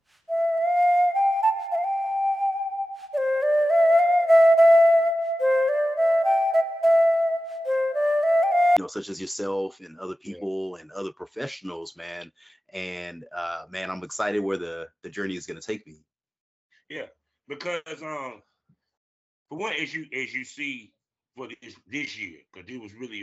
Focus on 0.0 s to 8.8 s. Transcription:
0, 0, Header, 1, 2, 480
1, 0, Start_track
1, 0, Tempo, 566572
1, 722, Time_signature, 2, 2, 24, 8
1, 7427, End_track
2, 0, Start_track
2, 0, Title_t, "Quena"
2, 0, Program_c, 0, 77
2, 247, Note_on_c, 0, 76, 67
2, 489, Note_on_c, 0, 77, 79
2, 501, Note_off_c, 0, 76, 0
2, 967, Note_off_c, 0, 77, 0
2, 970, Note_on_c, 0, 79, 69
2, 1191, Note_off_c, 0, 79, 0
2, 1210, Note_on_c, 0, 81, 73
2, 1263, Note_off_c, 0, 81, 0
2, 1455, Note_on_c, 0, 77, 71
2, 1483, Note_on_c, 0, 76, 64
2, 1496, Note_off_c, 0, 77, 0
2, 1506, Note_on_c, 0, 77, 66
2, 1519, Note_off_c, 0, 76, 0
2, 1560, Note_on_c, 0, 79, 69
2, 1572, Note_off_c, 0, 77, 0
2, 2404, Note_off_c, 0, 79, 0
2, 2655, Note_on_c, 0, 74, 68
2, 2690, Note_on_c, 0, 72, 74
2, 2698, Note_off_c, 0, 74, 0
2, 2902, Note_on_c, 0, 74, 78
2, 2915, Note_off_c, 0, 72, 0
2, 3136, Note_on_c, 0, 76, 78
2, 3148, Note_off_c, 0, 74, 0
2, 3381, Note_on_c, 0, 77, 87
2, 3394, Note_off_c, 0, 76, 0
2, 3614, Note_off_c, 0, 77, 0
2, 3624, Note_on_c, 0, 76, 98
2, 3839, Note_off_c, 0, 76, 0
2, 3875, Note_on_c, 0, 76, 80
2, 4308, Note_off_c, 0, 76, 0
2, 4578, Note_on_c, 0, 72, 79
2, 4817, Note_on_c, 0, 74, 80
2, 4830, Note_off_c, 0, 72, 0
2, 5049, Note_off_c, 0, 74, 0
2, 5054, Note_on_c, 0, 76, 84
2, 5273, Note_off_c, 0, 76, 0
2, 5292, Note_on_c, 0, 79, 92
2, 5512, Note_off_c, 0, 79, 0
2, 5537, Note_on_c, 0, 76, 84
2, 5589, Note_off_c, 0, 76, 0
2, 5787, Note_on_c, 0, 76, 75
2, 6222, Note_off_c, 0, 76, 0
2, 6490, Note_on_c, 0, 72, 82
2, 6709, Note_off_c, 0, 72, 0
2, 6729, Note_on_c, 0, 74, 79
2, 6974, Note_on_c, 0, 76, 86
2, 6987, Note_off_c, 0, 74, 0
2, 7144, Note_on_c, 0, 79, 68
2, 7156, Note_off_c, 0, 76, 0
2, 7216, Note_on_c, 0, 77, 99
2, 7229, Note_off_c, 0, 79, 0
2, 7427, Note_off_c, 0, 77, 0
2, 7427, End_track
0, 0, End_of_file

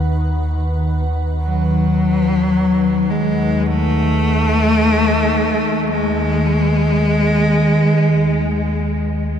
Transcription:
0, 0, Header, 1, 4, 480
1, 0, Start_track
1, 0, Tempo, 500000
1, 9022, End_track
2, 0, Start_track
2, 0, Title_t, "Ambient pad"
2, 0, Program_c, 0, 92
2, 0, Note_on_c, 0, 51, 81
2, 0, Note_on_c, 0, 71, 84
2, 0, Note_on_c, 0, 78, 80
2, 9022, Note_off_c, 0, 51, 0
2, 9022, Note_off_c, 0, 71, 0
2, 9022, Note_off_c, 0, 78, 0
2, 9022, End_track
3, 0, Start_track
3, 0, Title_t, "Cello"
3, 0, Program_c, 1, 42
3, 1369, Note_on_c, 1, 54, 106
3, 2974, Note_on_c, 1, 56, 99
3, 2988, Note_off_c, 1, 54, 0
3, 3520, Note_on_c, 1, 57, 118
3, 3535, Note_off_c, 1, 56, 0
3, 5645, Note_on_c, 1, 56, 107
3, 5659, Note_off_c, 1, 57, 0
3, 8905, Note_off_c, 1, 56, 0
3, 9022, End_track
4, 0, Start_track
4, 0, Title_t, "Synth drone"
4, 0, Program_c, 2, 95
4, 0, Note_on_c, 2, 39, 68
4, 0, Note_on_c, 2, 51, 70
4, 9022, Note_off_c, 2, 39, 0
4, 9022, Note_off_c, 2, 51, 0
4, 9022, End_track
0, 0, End_of_file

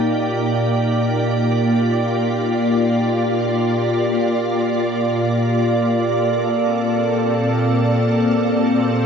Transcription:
0, 0, Header, 1, 3, 480
1, 0, Start_track
1, 0, Key_signature, -2, "major"
1, 0, Tempo, 500000
1, 8688, End_track
2, 0, Start_track
2, 0, Title_t, "Vibraphone"
2, 0, Program_c, 0, 11
2, 5799, Control_c, 0, 64, 127
2, 6403, Note_on_c, 0, 60, 65
2, 8429, Note_on_c, 0, 84, 56
2, 8688, Note_off_c, 0, 60, 0
2, 8688, Note_off_c, 0, 84, 0
2, 8688, End_track
3, 0, Start_track
3, 0, Title_t, "Ambient pad"
3, 0, Program_c, 1, 92
3, 0, Note_on_c, 1, 46, 56
3, 0, Note_on_c, 1, 58, 72
3, 0, Note_on_c, 1, 63, 83
3, 0, Note_on_c, 1, 67, 86
3, 0, Note_on_c, 1, 74, 70
3, 1290, Note_on_c, 1, 65, 76
3, 2586, Note_off_c, 1, 63, 0
3, 5847, Note_on_c, 1, 69, 85
3, 6546, Note_on_c, 1, 60, 89
3, 7234, Note_off_c, 1, 65, 0
3, 7673, Note_off_c, 1, 67, 0
3, 8688, Note_off_c, 1, 46, 0
3, 8688, Note_off_c, 1, 58, 0
3, 8688, Note_off_c, 1, 60, 0
3, 8688, Note_off_c, 1, 69, 0
3, 8688, Note_off_c, 1, 74, 0
3, 8688, End_track
0, 0, End_of_file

